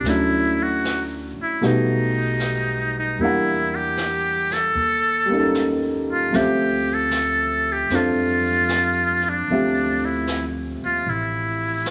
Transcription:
Already playing: D4
0.03 D2 F#3 A3 C#4 D4 E4, brush sweep, snare
0.09 E4
0.63 F#4
0.85 snare, hi-hat pedal
1.37 muted upright bass stroke
1.42 E4
1.61 B1 G3 A3 B3 D#4 F#4, brush sweep, snare
1.67 D#4
2.40 snare, hi-hat pedal
2.98 D#4
3.18 E2 G3 A#3 D4 E4, brush sweep
3.23 E4 F#5
3.75 G4
3.97 snare, hi-hat pedal
4.51 A4, snare
4.75 D#2, brush sweep
5.25 G3 A#3
5.31 C#4 D#4
5.37 A4
5.55 snare, hi-hat pedal
6.12 F4
6.32 D2 F3 A3 C4 G4 E5, brush sweep, snare
6.37 G4
6.94 A4
7.11 snare, hi-hat pedal
7.72 G4
7.89 F2 C4 D4 F4, brush sweep, snare
7.95 F4 A4
8.69 snare, hi-hat pedal
9.21 snare
9.29 D4
9.48 D2 F3 A3 C4 E5, brush sweep
9.52 G4
10.05 E4
10.27 snare, hi-hat pedal
10.82 D#2 F4
11.06 A1 E4, brush sweep
11.86 snare, hi-hat pedal

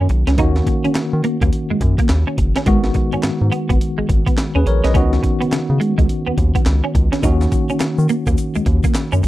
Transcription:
Already playing: D#3 A#3 C#4 F#4
0.09 B1, muted clean electric guitar stroke, closed hi-hat
0.27 C#2 C#4, snare, closed hi-hat
0.37 D#2 D#3 A#3 C#4 D#4 F#4, kick, closed hi-hat
0.56 snare
0.67 muted clean electric guitar stroke, kick, closed hi-hat
0.84 D#3 C#4, closed hi-hat
0.95 D#3, muted clean electric guitar stroke, snare, clap, closed hi-hat
1.13 D#3
1.24 A#3, closed hi-hat
1.41 D#2 A#3, kick, closed hi-hat
1.53 closed hi-hat
1.70 F#2 G#3
1.81 F#2, muted clean electric guitar stroke, kick, closed hi-hat
1.98 A#3, kick, closed hi-hat
2.09 D#2, snare, clap, closed hi-hat
2.27 C#4
2.38 F#1, muted clean electric guitar stroke, kick, closed hi-hat
2.56 C#4, snare, closed hi-hat
2.66 G#1 D#3 G#3 B3 F#4, kick, closed hi-hat
2.84 snare
2.94 muted clean electric guitar stroke, kick, closed hi-hat
3.12 G#2 C#4, closed hi-hat
3.23 G#2, muted clean electric guitar stroke, snare, clap, closed hi-hat
3.41 G#2
3.52 B3, closed hi-hat
3.69 G#1 B3, kick, closed hi-hat
3.81 closed hi-hat
3.98 G#1 G#3
4.09 G#1, muted clean electric guitar stroke, kick, closed hi-hat
4.26 B3, kick, closed hi-hat
4.37 snare, clap, closed hi-hat
4.55 D#2 C#4 G#4 B4
4.66 A#1 A#4 C#5, muted clean electric guitar stroke, closed hi-hat
4.84 B1 C#4 B4 D#5, snare, closed hi-hat
4.94 C#2 D#3 B3 C#4 F#4, kick, closed hi-hat
5.13 snare
5.23 muted clean electric guitar stroke, kick, closed hi-hat
5.41 C#3 B3, closed hi-hat
5.52 C#3, muted clean electric guitar stroke, snare, clap, closed hi-hat
5.70 C#3
5.80 G#3, closed hi-hat
5.98 C#2 G#3, kick, closed hi-hat
6.09 closed hi-hat
6.26 D#2 B3
6.38 D#2, muted clean electric guitar stroke, kick, closed hi-hat
6.55 B3, kick, closed hi-hat
6.66 C#2, snare, clap, closed hi-hat
6.84 C#4
6.95 C#2, muted clean electric guitar stroke, kick, closed hi-hat
7.12 C#4, snare, closed hi-hat
7.23 D#2 D#3 A#3 C#4 D#4 F#4, kick, closed hi-hat, shaker
7.41 snare, shaker
7.52 muted clean electric guitar stroke, kick, closed hi-hat, shaker
7.69 D#3 C#4, closed hi-hat, shaker
7.80 D#3, muted clean electric guitar stroke, snare, clap, closed hi-hat, shaker
7.98 D#3, shaker
8.09 A#3, closed hi-hat, shaker
8.27 D#2 A#3, kick, closed hi-hat, shaker
8.38 closed hi-hat, shaker
8.55 D#2 G#3, shaker
8.66 D#2, muted clean electric guitar stroke, kick, closed hi-hat
8.84 A#3, kick, closed hi-hat, shaker
8.94 snare, clap, closed hi-hat, shaker
9.12 F#2 C#4, shaker
9.23 B1, muted clean electric guitar stroke, closed hi-hat, shaker

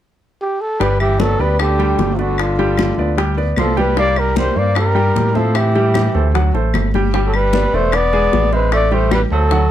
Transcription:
0.41 G4
0.61 A4
0.80 G1 G3 G4 B4 G5, high bongo, high conga
1.00 E3 G4, high bongo, high conga, claves
1.19 F#3 B3 A4 B4 D5, high bongo, high conga
1.39 D2 G3 B3 B4 D5, high conga
1.59 D3 G4, high bongo, high conga, claves
1.79 G3 G4 G5, high bongo, high conga
1.99 G1, high bongo, low bongo, high conga
2.14 C3 F4
2.19 D3 B3 F#4 B4 D5, high bongo
2.38 D3 F4, high bongo, high conga, claves
2.59 G3 G4 G5, high bongo, high conga
2.78 high bongo, high conga, claves
2.98 D2 B3 B4 D5, high conga
3.17 G3 G4 G5, high bongo, high conga
3.37 B3 B4 D5, high bongo, high conga
3.56 C2 F3 A4, high bongo, low bongo, high conga, claves
3.77 G3 G4 B4 G5, high bongo, high conga
3.97 G3 A#3 G4 D5 G5, high bongo, high conga
4.16 G3 A#4, high bongo, high conga, claves
4.36 G3 A#3 A#4 C5, high bongo, high conga
4.56 G2 A#3 A#4 C5 D5, high conga
4.75 G3 A#4, high bongo, high conga, claves
4.95 G3 G4 G5, high bongo, high conga
5.16 A2, high bongo, low bongo, high conga
5.34 F3 C4 A4 C5 E5, high bongo, high conga
5.55 E3 G4, high bongo, high conga, claves
5.75 G3 G4 G5, high bongo, high conga
5.94 high bongo, high conga, claves
6.14 D2 A3 A4 C5, high conga
6.34 F#3 F#4 F#5, high bongo, high conga
6.54 A1 A3 A4 C5, high bongo, high conga
6.74 G1, high bongo, low bongo, high conga, claves
6.94 G3 G4 G5, high bongo, high conga
7.14 G3 G4 G5, high bongo, high conga
7.26 F#3 A4
7.33 G3 B4, high bongo, high conga, claves
7.53 B3 B4 D5, high bongo, high conga
7.74 E1 A3 B3 B4 C5 D5, high conga
7.92 B3 D5, high bongo, high conga, claves
8.13 G#3 G#4 G#5, high bongo, high conga
8.33 A1, high bongo, low bongo, high conga
8.52 G#3 C4 B4 C5 E5, high bongo
8.72 A3 D5, high bongo, high conga, claves
8.91 G3 A3 G4 C5 G5, high bongo, high conga
9.11 G3 B4, high bongo, high conga, claves
9.31 D2 F#3 A3 A4 C5, high conga
9.51 F#3 F#4 F#5, high bongo, high conga

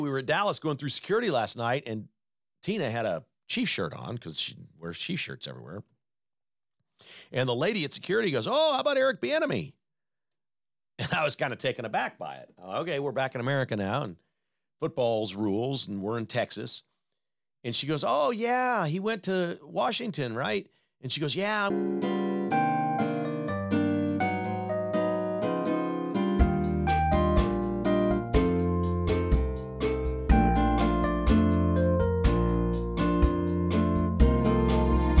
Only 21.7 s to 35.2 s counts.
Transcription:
Already playing: C#3 G3 B3 F4 F5
22.02 G3 B3 F4
22.51 C3 D#3 A#3 D4 G5
22.99 D#3 A#3 D4 F5
23.25 D5
23.48 G2 D5
23.71 D#3 A#3 D4
24.20 F#3 B3 D#4 F#5
24.44 G#2
24.69 D#5
24.93 F#3 B3 D#4 D#5
25.42 C#3 F3 B3 D#4
25.65 F3 B3 D#4
26.15 G3 D4 F4
26.39 D#2 D#3 F5, kick, closed hi-hat
26.64 closed hi-hat
26.87 G5, cross-stick, closed hi-hat
27.12 G3 D4 F4 D#5, kick, closed hi-hat
27.36 A#1 A#2 D5, kick, cross-stick, closed hi-hat
27.62 closed hi-hat
27.85 G3 D4 F4 D#5, closed hi-hat
28.10 F5, kick, closed hi-hat
28.33 F2 F3 C4 D#4 A4, kick, cross-stick, closed hi-hat
28.59 closed hi-hat
28.83 closed hi-hat
29.07 C4 D#4 A4, kick, cross-stick, closed hi-hat
29.32 C2 C3, kick, closed hi-hat
29.56 closed hi-hat
29.80 C4 D#4 A4, cross-stick, closed hi-hat
30.05 kick, closed hi-hat
30.29 A#1 A#2 F3 A3 D4 G5, kick, closed hi-hat
30.54 F3 A3 D4, closed hi-hat
30.78 F3 A3 D4 F5, cross-stick, closed hi-hat
31.03 D5, kick, closed hi-hat
31.27 F2 F3 A3 D4, kick, cross-stick, closed hi-hat
31.51 closed hi-hat
31.76 C5, closed hi-hat
32.00 A#4, kick, closed hi-hat
32.24 A#1 A#2 F3 D4, kick, cross-stick, closed hi-hat
32.48 closed hi-hat
32.73 closed hi-hat
32.97 F3 D4, kick, cross-stick, closed hi-hat
33.22 F2, kick, closed hi-hat
33.47 closed hi-hat
33.71 F3 A3 D4, cross-stick, closed hi-hat
33.95 kick, closed hi-hat
34.20 C2 C3 F3 A#3 D#4 F4 A#4 D#5, kick, closed hi-hat
34.38 G5
34.44 F3 A#3 D#4 A4, closed hi-hat
34.56 A5
34.68 cross-stick, closed hi-hat
34.93 kick, closed hi-hat

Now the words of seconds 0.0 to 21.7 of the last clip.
We were at Dallas going through security last night, and Tina had a Chief shirt on because she wears Chief shirts everywhere. And the lady at security goes, "Oh, how about Eric Bieniemy?" And I was kind of taken aback by it. Okay, we're back in America now, and football's rules, and we're in Texas. And she goes, "Oh yeah, he went to Washington, right?" And she goes, "Yeah, I